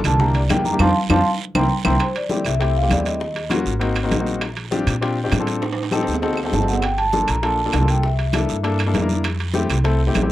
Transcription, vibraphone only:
0.06 0.20 A5 loud
0.21 0.35 A#5 loud
0.35 0.50 D5 medium
0.51 0.65 G5 medium
0.65 0.80 A#5 loud
0.79 0.89 F5 medium
0.79 0.90 A5 medium
0.79 0.89 C6 medium
1.11 1.20 F5 loud
1.11 1.20 A5 medium
1.11 1.20 C6 loud
1.56 1.65 G5 medium
1.56 1.65 A#5 medium
1.56 1.65 C6 medium
1.85 1.95 G5 medium
1.85 1.95 A#5 medium
1.85 1.95 C6 medium
2.02 2.08 C5 medium
2.17 2.47 D5 medium
2.46 2.53 E5 medium
2.61 2.76 E5 loud
2.77 2.92 F5 medium
2.92 3.07 D5 medium
3.06 3.48 D#5 medium
6.53 6.67 A5 medium
6.69 6.84 F#5 medium
6.83 6.90 G5 medium
6.98 7.26 A5 loud
7.28 7.44 A#5 loud
7.43 7.85 A5 medium
7.90 7.96 G5 medium
8.05 8.61 E5 medium

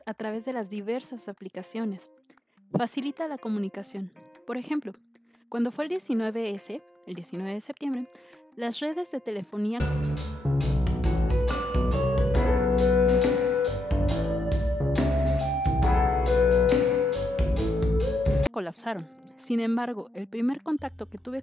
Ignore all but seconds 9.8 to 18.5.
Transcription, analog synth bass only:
9.80 10.15 D2 medium
10.45 10.60 C#2 medium
10.63 11.01 B1 medium
11.05 11.28 A1 medium
11.75 11.91 B1 medium
11.93 12.32 C2 medium
12.36 13.18 B1 loud
13.67 13.77 G1 soft
13.92 14.08 G1 medium
14.11 14.49 A1 loud
14.80 14.95 C#2 medium
14.98 15.36 C#2 medium
15.66 15.82 C2 medium
15.84 16.66 B1 loud
17.15 17.25 G1 soft
17.40 17.56 G1 medium
17.59 17.97 A1 loud
18.27 18.43 C#2 medium

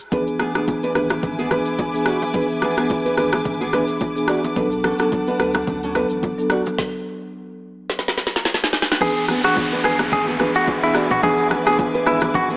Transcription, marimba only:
0.12 0.51 E3 medium
0.12 0.51 B3 medium
0.12 0.52 D4 medium
0.12 0.52 G#4 loud
0.55 0.92 E3 medium
0.55 0.92 B3 medium
0.55 0.92 D4 medium
0.55 0.93 G#4 medium
0.95 1.21 E3 medium
0.95 1.21 B3 medium
0.95 1.21 D4 medium
0.95 1.21 G#4 medium
1.51 1.68 E3 medium
1.51 1.68 B3 medium
1.51 1.68 D4 medium
1.51 1.68 G#4 medium
1.94 2.09 E3 medium
1.94 2.09 B3 medium
1.94 2.09 D4 medium
1.94 2.09 G#4 medium
2.34 2.74 E3 medium
2.34 2.74 B3 medium
2.34 2.74 D4 medium
2.34 2.74 G#4 loud
2.77 3.15 E3 medium
2.77 3.15 B3 medium
2.77 3.15 D4 medium
2.77 3.15 G#4 medium
3.17 3.43 E3 medium
3.17 3.43 B3 medium
3.17 3.43 D4 medium
3.17 3.44 G#4 medium
3.73 3.90 E3 medium
3.73 3.90 B3 medium
3.73 3.90 D4 medium
3.73 3.91 G#4 medium
4.16 4.31 E3 medium
4.16 4.31 B3 medium
4.16 4.31 D4 medium
4.16 4.31 G#4 medium
4.56 4.96 F#3 medium
4.56 4.96 B3 medium
4.56 4.96 D4 medium
4.56 4.96 A4 loud
4.99 5.37 F#3 medium
4.99 5.37 B3 medium
4.99 5.37 D4 medium
4.99 5.37 A4 medium
5.39 5.65 F#3 medium
5.39 5.65 B3 medium
5.39 5.66 D4 medium
5.39 5.66 A4 medium
5.95 6.12 F#3 medium
5.95 6.12 B3 medium
5.95 6.13 D4 medium
5.95 6.13 A4 medium
6.38 6.53 F#3 medium
6.38 6.53 B3 medium
6.38 6.53 D4 medium
6.38 6.53 A4 medium
9.01 9.40 E3 medium
9.01 9.40 B3 medium
9.01 9.40 D4 medium
9.01 9.40 G#4 loud
9.44 9.81 E3 medium
9.44 9.81 B3 medium
9.44 9.81 D4 medium
9.44 9.81 G#4 medium
9.84 10.10 E3 medium
9.84 10.10 B3 medium
9.84 10.10 D4 medium
10.40 10.57 E3 medium
10.40 10.57 B3 medium
10.40 10.57 D4 medium
10.40 10.57 G#4 medium
10.83 10.98 E3 medium
10.83 10.98 B3 medium
10.83 10.98 D4 medium
10.83 10.98 G#4 medium
11.23 11.62 E3 medium
11.23 11.63 B3 medium
11.23 11.63 D4 medium
11.23 11.63 G#4 loud
11.66 12.03 E3 medium
11.66 12.03 B3 medium
11.66 12.04 D4 medium
11.66 12.04 G#4 medium
12.06 12.32 E3 medium
12.06 12.32 B3 medium
12.06 12.32 D4 medium
12.06 12.32 G#4 medium

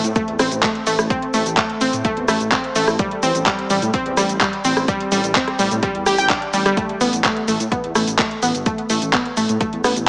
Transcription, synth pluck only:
0.16 0.23 A3 medium
0.39 0.44 C4 medium
0.63 0.66 A3 medium
0.87 0.94 A3 medium
1.10 1.15 C4 medium
1.34 1.37 A3 medium
1.58 1.65 A3 medium
1.81 1.86 C4 medium
2.05 2.08 A3 medium
2.28 2.36 A3 medium
2.52 2.57 C4 medium
2.76 2.79 A3 medium
2.99 3.07 G3 medium
3.23 3.28 C4 medium
3.47 3.49 G3 medium
3.70 3.77 G3 medium
3.94 3.99 C4 medium
4.17 4.20 G3 medium
4.41 4.48 G3 medium
4.65 4.70 C4 medium
4.88 4.91 G3 medium
5.12 5.19 G3 medium
5.35 5.40 C4 medium
5.59 5.62 G3 medium
5.83 5.90 G3 medium
6.06 6.11 G4 medium
6.18 6.25 G5 loud
6.30 6.35 D4 medium
6.54 6.57 G3 medium
6.66 6.70 G3 loud
6.77 6.85 A3 medium
7.01 7.06 B3 medium
7.24 7.27 A3 medium
7.48 7.55 A3 medium
7.72 7.77 B3 medium
7.95 7.98 A3 medium
8.19 8.26 A3 medium
8.43 8.47 B3 medium
8.66 8.69 A3 medium
8.90 8.97 A3 medium
9.13 9.18 B3 medium
9.37 9.40 A3 medium
9.61 9.68 A3 medium
9.84 9.89 B3 medium

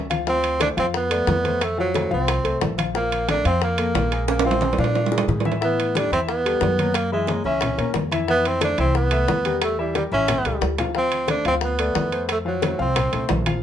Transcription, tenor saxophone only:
0.29 0.59 C4 medium
0.62 0.69 D4 medium
0.79 0.86 C4 medium
0.97 1.65 B3 medium
1.64 1.79 A3 medium
1.80 2.10 F#3 medium
2.14 2.59 C4 medium
2.96 3.27 A#3 medium
3.30 3.45 D4 loud
3.47 3.61 C4 loud
3.64 4.25 A#3 medium
4.30 4.45 A#3 medium
4.46 4.77 C4 medium
4.79 5.25 D4 medium
5.64 5.98 B3 medium
5.96 6.12 D4 loud
6.13 6.20 C4 medium
6.28 6.97 B3 loud
6.95 7.12 A#3 medium
7.13 7.43 G#3 medium
7.45 7.92 C#4 medium
8.30 8.49 B3 loud
8.47 8.63 C4 medium
8.64 8.78 D4 loud
8.80 8.95 C4 medium
8.96 9.58 B3 medium
9.63 9.78 A3 medium
9.80 9.95 G3 medium
9.97 10.04 G3 medium
10.13 10.59 C#4 medium
10.97 11.27 C4 loud
11.31 11.45 D4 medium
11.48 11.55 C4 loud
11.64 12.26 B3 medium
12.31 12.38 A3 medium
12.47 12.78 F#3 medium
12.81 13.27 C4 medium

